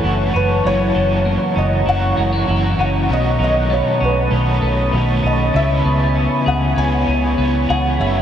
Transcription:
Already playing: clean electric guitar F#2 A3 C#4, felt piano A4, ambient pad C#5 F#5 A5
0.02 fingered electric bass F#1, overdriven electric guitar E3 A3 C#4, clean electric guitar E3
0.06 overdriven electric guitar F#4
0.34 fingered electric bass F#1, clean electric guitar C#4, felt piano B4
0.63 fingered electric bass F#1, overdriven electric guitar F#2 C#3 E3, clean electric guitar F#2, felt piano C#5, ambient pad A#5
0.68 overdriven electric guitar A#3 E4 F#4
0.95 fingered electric bass F#1, clean electric guitar E3
1.25 clean electric guitar A#3
1.56 fingered electric bass F#1, clean electric guitar C#4, felt piano D#5
1.85 fingered electric bass F#1, overdriven electric guitar E3 A#3 E4, clean electric guitar E3, felt piano F#5
1.89 overdriven electric guitar F#4
2.17 fingered electric bass F#1, clean electric guitar G#3
2.33 clean electric guitar A#3
2.46 fingered electric bass F#1, overdriven electric guitar E3 A#3 E4, clean electric guitar E3
2.51 overdriven electric guitar F#4
2.78 fingered electric bass F#1, clean electric guitar C#4, felt piano F#5
3.08 fingered electric bass B1, overdriven electric guitar B2 D#3 F#3 A3 C#4 F#4, clean electric guitar B2, ambient pad A5 B5 D#6
3.13 felt piano D#5
3.38 fingered electric bass B1, clean electric guitar D#3, overdriven electric guitar A3 C#4 F#4
3.43 overdriven electric guitar F#3, felt piano D#5
3.70 clean electric guitar A3, felt piano C#5
4.00 fingered electric bass B1, clean electric guitar C#4, felt piano B4
4.31 fingered electric bass B1, clean electric guitar D#3, overdriven electric guitar F#3 A3 C#4
4.35 overdriven electric guitar F#4
4.62 fingered electric bass B1, clean electric guitar A3
4.92 fingered electric bass B1, clean electric guitar D#3, overdriven electric guitar F#3 A3
4.96 overdriven electric guitar C#4 F#4
5.23 fingered electric bass B1, clean electric guitar C#4, felt piano D#5
5.53 fingered electric bass C#2, overdriven electric guitar C#3 E3, clean electric guitar C#3, ambient pad C#5 G#5, felt piano E5
5.57 overdriven electric guitar B3 C#4 G#4
5.85 fingered electric bass C#2, clean electric guitar B3
6.15 clean electric guitar C#4
6.46 fingered electric bass C#2, clean electric guitar G#4, felt piano F#5
6.76 fingered electric bass C#2, overdriven electric guitar E3 B3 C#4, clean electric guitar B3, felt piano G#5
6.82 overdriven electric guitar G#4
7.07 fingered electric bass C#2, clean electric guitar C#4
7.38 fingered electric bass C#2, overdriven electric guitar E3 B3 C#4, clean electric guitar B3
7.42 overdriven electric guitar G#4
7.69 fingered electric bass C#2, clean electric guitar G#4, felt piano F#5
7.99 fingered electric bass F#1, overdriven electric guitar F#2 C#3 E3 A3 C#4 F#4, clean electric guitar F#2, felt piano E5

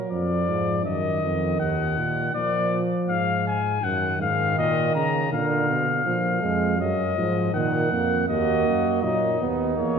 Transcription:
Already playing: trombone F#3
0.10 bass trombone F2, trombone F3, trumpet D5
0.49 bass trombone G#2
0.85 bass trombone F#2, trombone D#3, trumpet D#5
1.22 bass trombone F2
1.60 bass trombone D#2, trumpet F#5
1.97 bass trombone A#2
2.34 bass trombone A#2, trombone F3, trumpet D5
3.08 bass trombone G#2, trumpet F5
3.47 trumpet G#5
3.82 bass trombone F#2, trombone D#3, trumpet F#5
4.21 bass trombone G#2, trumpet F5
4.59 bass trombone A#2, trumpet D#5
4.95 bass trombone C#3, trumpet A#5
5.32 bass trombone A#2, trombone D3, trumpet F5
5.69 bass trombone B2
6.06 bass trombone A#2, trombone F3
6.42 bass trombone F2, trombone G#3
6.79 bass trombone F#2, trombone F#3, trumpet D#5
7.17 bass trombone G#2, trombone F3
7.53 bass trombone A#2, trombone D#3, trumpet F#5
7.91 bass trombone F2, trombone A#3
8.28 bass trombone D#2, trombone A#3, flugelhorn F#4, trumpet D#5
8.67 bass trombone F#2
9.02 bass trombone A#2, trombone F#3, flugelhorn D#4, trumpet D#5
9.40 bass trombone D#2, trombone B3
9.77 bass trombone E2, trombone A#3, trumpet C#5

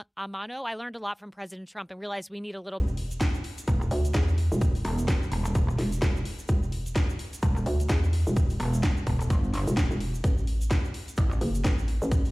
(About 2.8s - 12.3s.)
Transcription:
Already playing: fm bass E1
2.87 shaker
2.97 open hi-hat
3.11 closed hi-hat, shaker
3.21 kick, snare, closed hi-hat, shaker
3.34 shaker
3.44 open hi-hat
3.58 closed hi-hat, shaker
3.68 wobble bass E1, kick, closed hi-hat, shaker
3.82 shaker
3.91 fm bass D2, open hi-hat
4.05 closed hi-hat, shaker
4.14 fm bass E2, kick, snare, closed hi-hat, shaker
4.28 shaker
4.38 open hi-hat
4.52 fm bass E1, shaker
4.61 kick, closed hi-hat, shaker
4.75 open hi-hat, shaker
4.85 wobble bass E1, open hi-hat
4.98 closed hi-hat, shaker
5.08 kick, snare, closed hi-hat, shaker
5.23 shaker
5.32 wobble bass E1, open hi-hat
5.45 closed hi-hat, shaker
5.55 wobble bass E1, kick, closed hi-hat, shaker
5.70 shaker
5.78 fm bass E1, snare, open hi-hat
5.92 closed hi-hat, shaker
6.02 fm bass E1, kick, snare, closed hi-hat, shaker
6.16 shaker
6.25 open hi-hat
6.39 shaker
6.48 fm bass E1, kick, closed hi-hat, shaker
6.63 shaker
6.72 open hi-hat
6.86 closed hi-hat, shaker
6.96 kick, snare, closed hi-hat, shaker
7.09 shaker
7.19 open hi-hat
7.33 closed hi-hat, shaker
7.42 wobble bass E1, kick, closed hi-hat, shaker
7.57 shaker
7.66 fm bass D2, open hi-hat
7.80 closed hi-hat, shaker
7.89 fm bass E2, kick, snare, closed hi-hat, shaker
8.04 shaker
8.13 open hi-hat
8.27 fm bass E1, shaker
8.36 kick, closed hi-hat, shaker
8.50 open hi-hat, shaker
8.60 wobble bass E1, open hi-hat
8.74 closed hi-hat, shaker
8.83 kick, snare, closed hi-hat, shaker
8.97 shaker
9.07 wobble bass E1, kick, open hi-hat
9.21 closed hi-hat, shaker
9.30 wobble bass G1, kick, closed hi-hat, shaker
9.44 shaker
9.53 snare, open hi-hat
9.67 fm bass E1, closed hi-hat, shaker
9.77 kick, snare, closed hi-hat, shaker
9.91 fm bass E1, shaker
10.00 open hi-hat
10.14 shaker
10.24 fm bass A1, kick, closed hi-hat, shaker
10.38 shaker
10.47 open hi-hat
10.61 closed hi-hat, shaker
10.71 kick, snare, closed hi-hat, shaker
10.85 shaker
10.94 open hi-hat
11.08 closed hi-hat, shaker
11.17 wobble bass A1, kick, closed hi-hat, shaker
11.31 shaker
11.41 fm bass F#1, open hi-hat
11.55 closed hi-hat, shaker
11.64 fm bass A1, kick, snare, closed hi-hat, shaker
11.78 shaker
11.88 open hi-hat
12.02 fm bass A1, shaker
12.11 kick, closed hi-hat, shaker
12.25 open hi-hat, shaker

